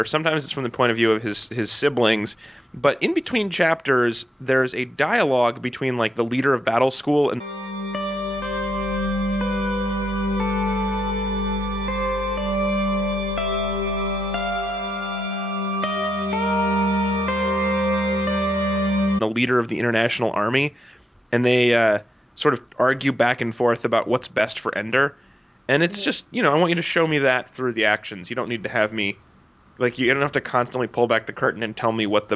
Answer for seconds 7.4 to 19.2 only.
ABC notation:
X:1
M:4/4
L:1/16
Q:1/4=61
K:Gmix
V:1 name="Synth texture"
d'16- | d'16- | d'16 |]
V:2 name="Pedal steel guitar"
z2 d2 c4 B4 A3 z | z2 c2 d4 e4 f3 z | z2 _e2 _B4 c4 d3 z |]
V:3 name="Synth drone" clef=bass
G,16- | G,16- | G,16 |]
V:4 name="Sub bass" clef=bass
G,,,16- | G,,,16 | _E,,16 |]